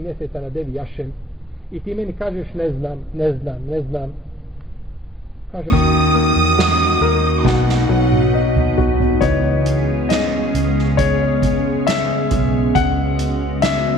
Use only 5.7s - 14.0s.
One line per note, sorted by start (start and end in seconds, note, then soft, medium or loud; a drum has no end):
5.70 6.33 D#2 loud
5.70 7.41 D#3 medium
5.70 7.41 A#3 medium
5.70 9.19 D#4 medium
5.70 9.17 F#4 medium
5.70 7.46 D#6 loud
5.70 kick loud
5.70 ride medium
6.14 7.41 A#3 medium
6.14 ride medium
6.36 6.97 E2 medium
6.58 7.43 F#4 medium
6.58 snare loud
6.58 ride medium
7.01 7.42 D#2 medium
7.01 7.44 A#4 medium
7.01 ride medium
7.45 7.86 B1 medium
7.45 9.18 B2 medium
7.45 9.21 B3 medium
7.45 8.78 F#5 medium
7.45 kick medium
7.45 snare medium
7.69 snare medium
7.89 9.18 B1 medium
7.89 9.18 F#3 medium
8.12 high tom medium
8.34 9.19 D#4 medium
8.56 mid tom medium
8.78 9.20 F#4 medium
8.78 floor tom medium
9.00 floor tom loud
9.20 10.50 C#2 medium
9.20 13.98 C#3 medium
9.20 10.50 E3 soft
9.20 13.98 G#3 medium
9.20 10.50 B3 soft
9.20 13.98 B3 medium
9.20 13.98 C#4 medium
9.20 10.51 D#4 soft
9.20 12.73 G#4 medium
9.20 10.12 C#5 medium
9.20 kick medium
9.20 closed hi-hat medium
9.66 closed hi-hat medium
10.09 10.94 D#5 medium
10.09 snare loud
10.09 closed hi-hat medium
10.54 12.28 C#2 medium
10.54 closed hi-hat medium
10.79 snare soft
10.97 11.89 C#5 medium
10.97 kick medium
10.97 closed hi-hat medium
11.42 kick medium
11.42 closed hi-hat medium
11.87 12.71 E5 medium
11.87 snare medium
11.87 closed hi-hat medium
12.31 12.72 B1 medium
12.31 kick medium
12.31 closed hi-hat medium
12.75 13.98 C#2 medium
12.75 13.98 F#4 medium
12.75 13.59 F#5 medium
12.75 kick loud
12.75 closed hi-hat medium
13.19 closed hi-hat medium
13.62 13.98 E5 medium
13.62 snare loud
13.62 closed hi-hat medium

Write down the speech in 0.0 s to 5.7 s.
mjeseca na Devi Jašem i ti meni kažeš ne znam, ne znam, ne znam. Kaže,